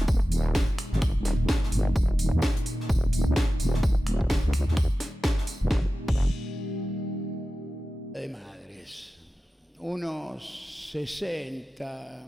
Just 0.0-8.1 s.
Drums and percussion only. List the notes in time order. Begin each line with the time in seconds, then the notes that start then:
0.08 kick, tambourine
0.32 open hi-hat, tambourine
0.55 kick, snare, tambourine
0.79 finger snap, open hi-hat, tambourine
0.93 snare
1.02 finger snap, kick, tambourine
1.25 snare, open hi-hat, tambourine
1.49 kick, snare, tambourine
1.63 snare
1.72 open hi-hat, tambourine
1.96 kick, tambourine
2.19 open hi-hat, tambourine
2.42 kick, snare, tambourine
2.57 closed hi-hat
2.66 open hi-hat, tambourine
2.80 snare
2.89 kick, tambourine
3.13 open hi-hat, tambourine
3.36 kick, snare, tambourine
3.60 open hi-hat, tambourine
3.74 snare
3.83 kick, tambourine
4.07 finger snap, open hi-hat
4.21 kick
4.30 kick, snare, tambourine
4.53 finger snap, open hi-hat, tambourine
4.68 snare
4.77 finger snap, kick, tambourine
5.00 snare, open hi-hat, tambourine
5.24 kick, snare, tambourine
5.38 snare
5.47 open hi-hat, tambourine
5.71 kick, snare
6.08 kick, crash